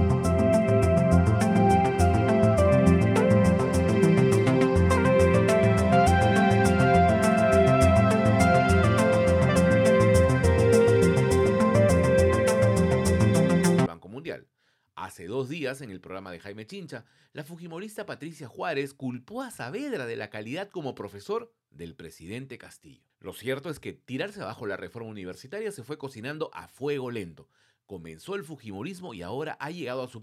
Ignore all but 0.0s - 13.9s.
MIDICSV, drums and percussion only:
0, 0, Header, 1, 2, 480
1, 0, Start_track
1, 0, Tempo, 582524
1, 200, Time_signature, 4, 2, 24, 8
1, 11422, End_track
2, 0, Start_track
2, 0, Title_t, "Drums"
2, 80, Note_on_c, 9, 77, 47
2, 80, Note_on_c, 9, 82, 39
2, 162, Note_off_c, 9, 77, 0
2, 162, Note_off_c, 9, 82, 0
2, 200, Note_on_c, 9, 82, 88
2, 282, Note_off_c, 9, 82, 0
2, 319, Note_on_c, 9, 82, 39
2, 402, Note_off_c, 9, 82, 0
2, 439, Note_on_c, 9, 77, 75
2, 439, Note_on_c, 9, 82, 66
2, 521, Note_off_c, 9, 77, 0
2, 521, Note_off_c, 9, 82, 0
2, 561, Note_on_c, 9, 82, 41
2, 643, Note_off_c, 9, 82, 0
2, 681, Note_on_c, 9, 82, 88
2, 763, Note_off_c, 9, 82, 0
2, 801, Note_on_c, 9, 82, 38
2, 883, Note_off_c, 9, 82, 0
2, 920, Note_on_c, 9, 77, 43
2, 920, Note_on_c, 9, 82, 67
2, 1002, Note_off_c, 9, 77, 0
2, 1002, Note_off_c, 9, 82, 0
2, 1041, Note_on_c, 9, 82, 39
2, 1123, Note_off_c, 9, 82, 0
2, 1160, Note_on_c, 9, 82, 93
2, 1243, Note_off_c, 9, 82, 0
2, 1282, Note_on_c, 9, 77, 77
2, 1282, Note_on_c, 9, 82, 42
2, 1365, Note_off_c, 9, 77, 0
2, 1365, Note_off_c, 9, 82, 0
2, 1402, Note_on_c, 9, 82, 70
2, 1484, Note_off_c, 9, 82, 0
2, 1524, Note_on_c, 9, 82, 42
2, 1606, Note_off_c, 9, 82, 0
2, 1643, Note_on_c, 9, 82, 95
2, 1725, Note_off_c, 9, 82, 0
2, 1763, Note_on_c, 9, 77, 43
2, 1763, Note_on_c, 9, 82, 39
2, 1845, Note_off_c, 9, 77, 0
2, 1845, Note_off_c, 9, 82, 0
2, 1884, Note_on_c, 9, 82, 42
2, 1966, Note_off_c, 9, 82, 0
2, 2004, Note_on_c, 9, 82, 39
2, 2086, Note_off_c, 9, 82, 0
2, 2124, Note_on_c, 9, 77, 71
2, 2124, Note_on_c, 9, 82, 84
2, 2206, Note_off_c, 9, 77, 0
2, 2206, Note_off_c, 9, 82, 0
2, 2244, Note_on_c, 9, 82, 40
2, 2326, Note_off_c, 9, 82, 0
2, 2363, Note_on_c, 9, 82, 64
2, 2445, Note_off_c, 9, 82, 0
2, 2484, Note_on_c, 9, 82, 41
2, 2566, Note_off_c, 9, 82, 0
2, 2604, Note_on_c, 9, 77, 39
2, 2604, Note_on_c, 9, 82, 89
2, 2687, Note_off_c, 9, 77, 0
2, 2687, Note_off_c, 9, 82, 0
2, 2723, Note_on_c, 9, 82, 41
2, 2805, Note_off_c, 9, 82, 0
2, 2841, Note_on_c, 9, 82, 66
2, 2923, Note_off_c, 9, 82, 0
2, 2961, Note_on_c, 9, 77, 73
2, 2961, Note_on_c, 9, 82, 38
2, 3043, Note_off_c, 9, 77, 0
2, 3043, Note_off_c, 9, 82, 0
2, 3080, Note_on_c, 9, 82, 93
2, 3162, Note_off_c, 9, 82, 0
2, 3201, Note_on_c, 9, 82, 40
2, 3284, Note_off_c, 9, 82, 0
2, 3320, Note_on_c, 9, 82, 70
2, 3402, Note_off_c, 9, 82, 0
2, 3440, Note_on_c, 9, 77, 43
2, 3440, Note_on_c, 9, 82, 39
2, 3522, Note_off_c, 9, 77, 0
2, 3522, Note_off_c, 9, 82, 0
2, 3560, Note_on_c, 9, 82, 96
2, 3642, Note_off_c, 9, 82, 0
2, 3680, Note_on_c, 9, 82, 37
2, 3763, Note_off_c, 9, 82, 0
2, 3801, Note_on_c, 9, 77, 76
2, 3801, Note_on_c, 9, 82, 40
2, 3884, Note_off_c, 9, 77, 0
2, 3884, Note_off_c, 9, 82, 0
2, 3922, Note_on_c, 9, 82, 38
2, 4004, Note_off_c, 9, 82, 0
2, 4041, Note_on_c, 9, 82, 84
2, 4123, Note_off_c, 9, 82, 0
2, 4162, Note_on_c, 9, 82, 38
2, 4245, Note_off_c, 9, 82, 0
2, 4282, Note_on_c, 9, 82, 63
2, 4365, Note_off_c, 9, 82, 0
2, 4401, Note_on_c, 9, 77, 38
2, 4401, Note_on_c, 9, 82, 38
2, 4483, Note_off_c, 9, 77, 0
2, 4483, Note_off_c, 9, 82, 0
2, 4521, Note_on_c, 9, 82, 85
2, 4604, Note_off_c, 9, 82, 0
2, 4642, Note_on_c, 9, 82, 38
2, 4724, Note_off_c, 9, 82, 0
2, 4760, Note_on_c, 9, 77, 72
2, 4760, Note_on_c, 9, 82, 65
2, 4843, Note_off_c, 9, 77, 0
2, 4843, Note_off_c, 9, 82, 0
2, 4881, Note_on_c, 9, 82, 37
2, 4964, Note_off_c, 9, 82, 0
2, 5000, Note_on_c, 9, 82, 89
2, 5082, Note_off_c, 9, 82, 0
2, 5120, Note_on_c, 9, 82, 40
2, 5203, Note_off_c, 9, 82, 0
2, 5240, Note_on_c, 9, 77, 42
2, 5240, Note_on_c, 9, 82, 62
2, 5323, Note_off_c, 9, 77, 0
2, 5323, Note_off_c, 9, 82, 0
2, 5361, Note_on_c, 9, 82, 37
2, 5443, Note_off_c, 9, 82, 0
2, 5481, Note_on_c, 9, 82, 90
2, 5564, Note_off_c, 9, 82, 0
2, 5599, Note_on_c, 9, 77, 70
2, 5599, Note_on_c, 9, 82, 35
2, 5682, Note_off_c, 9, 77, 0
2, 5682, Note_off_c, 9, 82, 0
2, 5720, Note_on_c, 9, 82, 37
2, 5802, Note_off_c, 9, 82, 0
2, 5839, Note_on_c, 9, 82, 39
2, 5921, Note_off_c, 9, 82, 0
2, 5958, Note_on_c, 9, 82, 84
2, 6040, Note_off_c, 9, 82, 0
2, 6079, Note_on_c, 9, 77, 41
2, 6079, Note_on_c, 9, 82, 39
2, 6161, Note_off_c, 9, 77, 0
2, 6161, Note_off_c, 9, 82, 0
2, 6200, Note_on_c, 9, 82, 62
2, 6282, Note_off_c, 9, 82, 0
2, 6319, Note_on_c, 9, 82, 36
2, 6401, Note_off_c, 9, 82, 0
2, 6439, Note_on_c, 9, 77, 69
2, 6439, Note_on_c, 9, 82, 85
2, 6521, Note_off_c, 9, 77, 0
2, 6521, Note_off_c, 9, 82, 0
2, 6560, Note_on_c, 9, 82, 38
2, 6642, Note_off_c, 9, 82, 0
2, 6681, Note_on_c, 9, 82, 61
2, 6763, Note_off_c, 9, 82, 0
2, 6802, Note_on_c, 9, 82, 36
2, 6884, Note_off_c, 9, 82, 0
2, 6923, Note_on_c, 9, 77, 44
2, 6923, Note_on_c, 9, 82, 89
2, 7005, Note_off_c, 9, 77, 0
2, 7005, Note_off_c, 9, 82, 0
2, 7042, Note_on_c, 9, 82, 37
2, 7124, Note_off_c, 9, 82, 0
2, 7162, Note_on_c, 9, 82, 65
2, 7244, Note_off_c, 9, 82, 0
2, 7282, Note_on_c, 9, 77, 73
2, 7282, Note_on_c, 9, 82, 37
2, 7364, Note_off_c, 9, 77, 0
2, 7364, Note_off_c, 9, 82, 0
2, 7401, Note_on_c, 9, 82, 89
2, 7483, Note_off_c, 9, 82, 0
2, 7522, Note_on_c, 9, 82, 35
2, 7604, Note_off_c, 9, 82, 0
2, 7642, Note_on_c, 9, 82, 38
2, 7724, Note_off_c, 9, 82, 0
2, 7761, Note_on_c, 9, 77, 41
2, 7761, Note_on_c, 9, 82, 36
2, 7843, Note_off_c, 9, 77, 0
2, 7843, Note_off_c, 9, 82, 0
2, 7881, Note_on_c, 9, 82, 78
2, 7963, Note_off_c, 9, 82, 0
2, 8002, Note_on_c, 9, 82, 35
2, 8084, Note_off_c, 9, 82, 0
2, 8122, Note_on_c, 9, 77, 71
2, 8122, Note_on_c, 9, 82, 58
2, 8204, Note_off_c, 9, 77, 0
2, 8204, Note_off_c, 9, 82, 0
2, 8243, Note_on_c, 9, 82, 36
2, 8325, Note_off_c, 9, 82, 0
2, 8363, Note_on_c, 9, 82, 81
2, 8445, Note_off_c, 9, 82, 0
2, 8481, Note_on_c, 9, 82, 35
2, 8564, Note_off_c, 9, 82, 0
2, 8603, Note_on_c, 9, 77, 43
2, 8603, Note_on_c, 9, 82, 60
2, 8685, Note_off_c, 9, 77, 0
2, 8685, Note_off_c, 9, 82, 0
2, 8723, Note_on_c, 9, 82, 36
2, 8805, Note_off_c, 9, 82, 0
2, 8841, Note_on_c, 9, 82, 83
2, 8924, Note_off_c, 9, 82, 0
2, 8962, Note_on_c, 9, 77, 76
2, 8962, Note_on_c, 9, 82, 37
2, 9045, Note_off_c, 9, 77, 0
2, 9045, Note_off_c, 9, 82, 0
2, 9084, Note_on_c, 9, 82, 61
2, 9166, Note_off_c, 9, 82, 0
2, 9202, Note_on_c, 9, 82, 36
2, 9285, Note_off_c, 9, 82, 0
2, 9321, Note_on_c, 9, 82, 87
2, 9404, Note_off_c, 9, 82, 0
2, 9443, Note_on_c, 9, 77, 44
2, 9443, Note_on_c, 9, 82, 34
2, 9525, Note_off_c, 9, 77, 0
2, 9525, Note_off_c, 9, 82, 0
2, 9561, Note_on_c, 9, 82, 38
2, 9643, Note_off_c, 9, 82, 0
2, 9680, Note_on_c, 9, 82, 38
2, 9763, Note_off_c, 9, 82, 0
2, 9800, Note_on_c, 9, 77, 74
2, 9800, Note_on_c, 9, 82, 82
2, 9883, Note_off_c, 9, 77, 0
2, 9883, Note_off_c, 9, 82, 0
2, 9920, Note_on_c, 9, 82, 37
2, 10002, Note_off_c, 9, 82, 0
2, 10039, Note_on_c, 9, 82, 59
2, 10121, Note_off_c, 9, 82, 0
2, 10161, Note_on_c, 9, 82, 35
2, 10243, Note_off_c, 9, 82, 0
2, 10280, Note_on_c, 9, 77, 44
2, 10280, Note_on_c, 9, 82, 86
2, 10363, Note_off_c, 9, 77, 0
2, 10363, Note_off_c, 9, 82, 0
2, 10400, Note_on_c, 9, 82, 37
2, 10483, Note_off_c, 9, 82, 0
2, 10520, Note_on_c, 9, 82, 64
2, 10603, Note_off_c, 9, 82, 0
2, 10640, Note_on_c, 9, 77, 75
2, 10640, Note_on_c, 9, 82, 39
2, 10722, Note_off_c, 9, 77, 0
2, 10722, Note_off_c, 9, 82, 0
2, 10759, Note_on_c, 9, 82, 87
2, 10841, Note_off_c, 9, 82, 0
2, 10879, Note_on_c, 9, 82, 38
2, 10961, Note_off_c, 9, 82, 0
2, 10999, Note_on_c, 9, 82, 67
2, 11082, Note_off_c, 9, 82, 0
2, 11121, Note_on_c, 9, 77, 46
2, 11121, Note_on_c, 9, 82, 38
2, 11203, Note_off_c, 9, 77, 0
2, 11203, Note_off_c, 9, 82, 0
2, 11240, Note_on_c, 9, 82, 91
2, 11323, Note_off_c, 9, 82, 0
2, 11362, Note_on_c, 9, 82, 35
2, 11422, Note_off_c, 9, 82, 0
2, 11422, End_track
0, 0, End_of_file